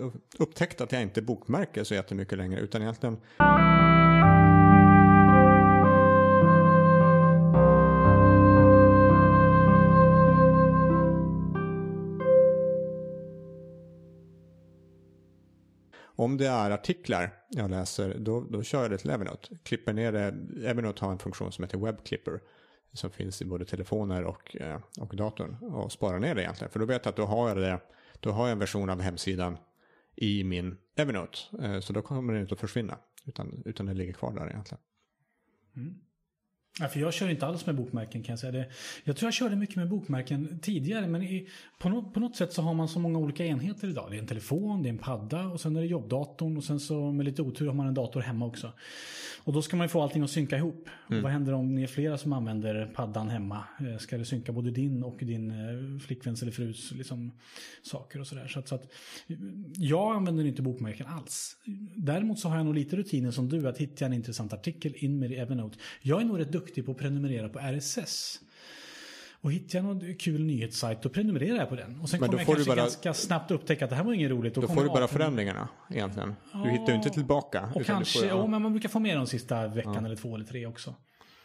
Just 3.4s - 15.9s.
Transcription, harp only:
Already playing: C2 G2 E3 G3 C4
3.79 G3
4.23 G2
4.71 G3
5.27 C4
5.83 G3
6.41 E3
7.00 G3
7.54 C2
8.04 G2
8.56 C3
9.09 E3
9.67 G3
10.28 C4
10.90 E4
11.55 G4
12.20 C5

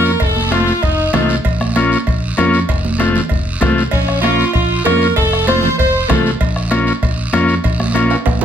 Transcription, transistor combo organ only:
Already playing: A#3 C#4 F4
0.51 A3 C4 F4
1.13 A3 C4 F4
1.76 A#3 C#4 F4
2.37 A#3 C#4 F4
2.98 A3 C4 F4
3.61 A3 C4 F4
4.23 A#3 C#4 F4
4.86 A#3 C#4 F4
5.47 A3 C4 F4
6.08 A3 C4 F4
6.71 A#3 C#4 F4
7.33 A#3 C#4 F4
7.94 A#3 C#4 F4

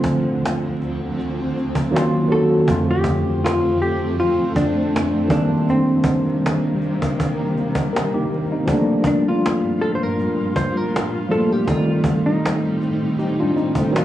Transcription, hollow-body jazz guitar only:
Already playing: C4
2.32 A4
2.91 G4
3.45 F4
3.82 G4
4.20 F4
4.56 D4
5.32 D4
5.70 C4
9.07 D4
9.28 F4
9.81 A4
9.95 C5
10.03 A#4
10.56 C5
10.77 A#4
11.31 A4
11.52 G4
11.68 F4
12.26 D#4

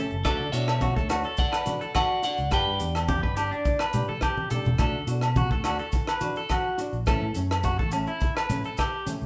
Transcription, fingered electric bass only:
0.12 F#1
0.25 D2
0.40 D3
0.53 B2
0.96 D2
2.38 C#2
2.52 G1
2.67 G2
2.80 E2
3.23 G1
4.65 E1
4.79 D2
4.94 D3
5.07 B2
5.51 D2
6.93 A#1
7.08 A1
7.22 A2
7.36 F#2
7.79 A1
9.22 C#2

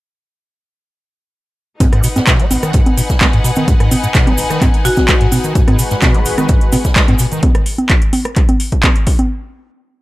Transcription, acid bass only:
1.80 G#2
1.92 G#2
2.04 B2
2.16 G#2
2.27 B2
2.40 G#3
2.51 G#1
2.63 D#3
2.74 G#2
2.97 B2
3.21 G#3
3.33 G#2
3.44 B2
3.57 D#3
3.68 G#2
3.80 G#2
3.91 B2
4.03 G#2
4.14 B2
4.27 G#3
4.38 G#1
4.50 D#3
4.62 G#2
4.85 B2
5.08 G#3
5.21 G#2
5.32 B2
5.44 D#3
5.55 G#2
5.68 G#2
5.79 B2
5.91 G#2
6.02 B2
6.15 G#3
6.26 G#1
6.38 D#3
6.49 G#2
6.73 B2
6.96 G#3
7.08 G#2
7.20 B2
7.32 D#3

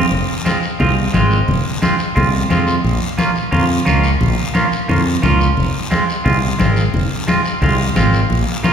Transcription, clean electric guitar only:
0.45 G#3 C4 F4
0.79 G#3 C4 F4
1.13 G#3 C4 F4
1.82 G#3 C4 F4
2.15 G#3 C4 F4
2.50 G#3 C4 F4
3.18 A#3 C#4 F4
3.51 A#3 C#4 F4
3.85 A#3 C#4 F4
4.54 A#3 C#4 F4
4.88 A#3 C#4 F4
5.22 A#3 C#4 F4
5.91 G#3 C4 F4
6.24 G#3 C4 F4
6.58 G#3 C4 F4
7.27 G#3 C4 F4
7.62 G#3 C4 F4
7.96 G#3 C4 F4
8.63 A#3 C#4 F4

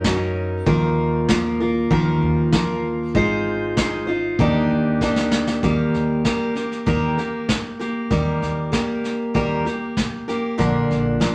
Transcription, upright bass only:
Already playing: F#2
0.67 D#2
1.91 D#2
2.22 D#2
3.15 G#1
4.39 D#2
4.70 D#2
5.63 D#2
5.95 D#2
6.87 D#2
8.11 D#2
8.42 D#2
9.35 D#2
10.59 A#1
10.90 A#1

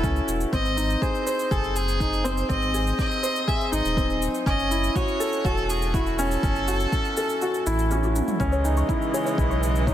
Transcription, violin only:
Already playing: A4
0.54 D#5
1.02 C5
1.51 A4
1.76 G#4
2.25 C5
2.50 D#5
2.99 D#5
3.48 E5
3.73 D#5
4.46 D#5
4.95 C#5
5.45 A4
5.70 G#4
5.94 F#4
6.19 A4

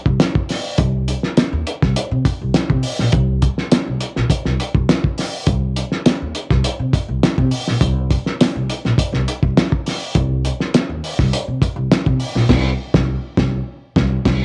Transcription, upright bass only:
0.06 C2
0.78 C2
1.37 muted upright bass stroke
1.53 D#2
1.83 C2
2.11 C3
2.41 C2
2.70 C3
2.99 A#1
3.13 C2
3.72 muted upright bass stroke
3.87 C2
4.17 A#1
4.30 muted upright bass stroke
4.45 C2
4.75 C2
5.47 C2
6.06 muted upright bass stroke
6.22 D#2
6.51 C2
6.79 C3
7.08 C2
7.38 C3
7.68 A#1
7.81 C2
8.40 muted upright bass stroke
8.56 C2
8.85 A#1
8.98 muted upright bass stroke
9.13 C2
9.43 C2
10.15 C2
10.73 muted upright bass stroke
10.89 D#2
11.19 C2
11.48 C3
11.76 C2
12.07 C3
12.35 A#1
12.50 C2
12.94 C2
13.38 C2
13.96 C2
14.26 C2

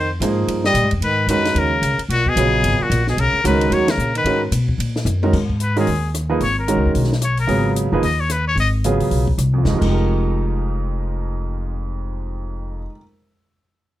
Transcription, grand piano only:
0.21 F3 A#3 D#4 G#4 C5
1.29 D#3 G#3 C#4 F#4 A#4
2.37 C#3 F#3 B3 F4 G#4
3.45 D#3 G#3 C#4 F#4 A#4
4.26 D#3 G#3 C#4 F#4 A#4
5.23 D#3 G#3 C#4 F#4 A#4
5.76 D#3 G#3 C#4 F#4 A#4
6.29 F3 A#3 D#4 G#4 B4
6.68 D#3 G#3 C#4 F#4 A#4
7.47 C#3 F#3 B3 F4 G#4
7.93 F3 A#3 D#4 G#4 B4
8.85 C#3 F#3 B3 F4 G#4
9.53 F2
9.58 F3
9.63 G#3
9.68 F2 D#4
9.73 F3 G4
9.78 G#3 A#4
9.84 D#4
9.90 G4
9.94 A#4

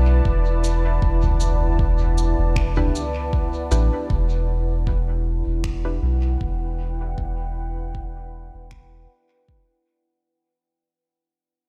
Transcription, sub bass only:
Already playing: B1
0.25 E1
1.02 E1
2.38 E1
3.71 A1
4.10 E1
5.46 E1
6.02 B1
6.41 E1
7.18 E1
8.54 E1

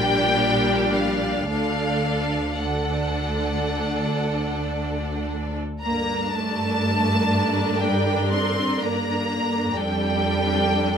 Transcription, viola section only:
Already playing: G3 D4
1.52 D3 D4
2.61 D3 D4
5.83 D3 D4
9.77 D3 D4

